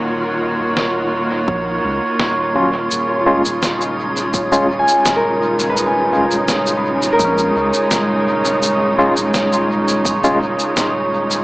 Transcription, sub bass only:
\new Staff \with { instrumentName = "Sub bass" } { \clef bass \time 4/4 \key des \mixolydian \tempo 4 = 84 ees,,8. ees,,4~ ees,,16 bes,,8 des,16 r16 ees,,4 | ees,,8. ees,,2 r16 ees,,4~ | ees,,8. ees,,4~ ees,,16 bes,,8 des,16 r16 ees,,4~ | ees,,8. ees,,2 r16 ees,,4 | }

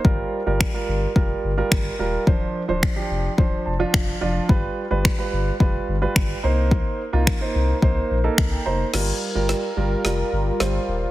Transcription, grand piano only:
\new Staff \with { instrumentName = "Grand piano" } { \time 4/4 \key g \minor \tempo 4 = 108 << { r1 | r2 r8 a''8 r8 d''8 | r1 | r2. r16 g''16 bes''8 |
r1 | } \\ { <g f' bes'>8 r16 <g f' bes'>8 <g f' bes'>8 r16 <g f' bes'>8 r16 <g f' bes'>8 r16 <g f' bes'>8 | <f d' c''>8 r16 <f d' c''>8 <f d' g'>8 r16 <f d' c''>8 r16 <f d' f'>8 r16 <f d' f'>8 | <g f' b'>8 r16 <g f' b'>8 <g f' b'>8 r16 <g f' b'>8 r16 <g f' b'>8 r16 <bes ees' c''>8~ | <bes ees' c''>8 r16 <bes ees' f'>8 <bes ees' c''>8 r16 <bes ees' c''>8 r16 <bes ees' a'>8 r16 <bes ees' c''>8 |
<g f' bes'>8 r16 <g f' bes'>8 r16 <g f' bes'>8 <g f' bes'>8. r16 <g f' c''>8. r16 | } >> }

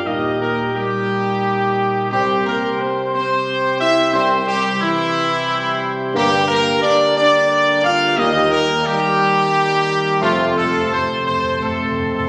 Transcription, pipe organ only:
<<
  \new Staff \with { instrumentName = "Pipe organ" } { \time 3/4 \key ees \lydian \tempo 4 = 88 << { g'2. | g'2.~ | g'2.~ | g'2. |
g'2. | c''2. | } \\ { ees'2. | c'2.~ | c'2. | bes2.~ |
bes2. | c'2. | } >> }
  \new Staff \with { instrumentName = "Pipe organ" } { \clef bass \time 3/4 \key ees \lydian << { g2.~ | g2.~ | g2. | g2.~ |
g2. | a2. | } \\ { bes,2. | c2.~ | c2. | d2. |
ees2. | c2. | } >> }
>>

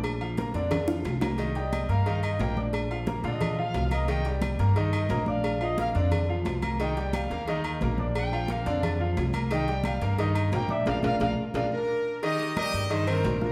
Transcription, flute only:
\new Staff \with { instrumentName = "Flute" } { \time 4/4 \key c \minor \tempo 4 = 177 r1 | r8 ees''4 f''4 ees''8 g''8 r8 | r4. ees''4 f''4 ees''8 | g''8 r2 ees''4 f''8~ |
f''8 ees''8 f''8 r2 r8 | g''4 f''4 ees''8 r4. | g''4 f''4 d''8 r4. | g''4 f''4 ees''8 r8 g''8 e''8 |
f''8 f''8 f''8 r8 f''8 r4. | r1 | }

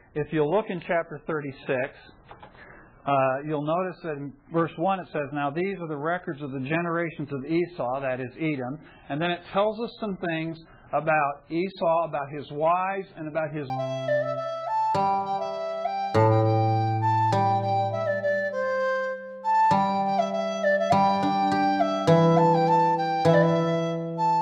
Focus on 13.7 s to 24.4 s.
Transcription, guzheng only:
\new Staff \with { instrumentName = "Guzheng" } { \clef bass \time 2/4 \tempo 4 = 101 c4 r4 | g2 | a,2 | g2~ |
g4 r4 | g2 | g8 d'8 g'4 | e2 |
e2 | }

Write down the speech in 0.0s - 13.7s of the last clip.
if you look in chapter 36, uh, you'll notice that in verse 1 it says, Now these are the records of the generations of Esau, that is Edom. And then it tells us some things about Esau, about his wives, and about his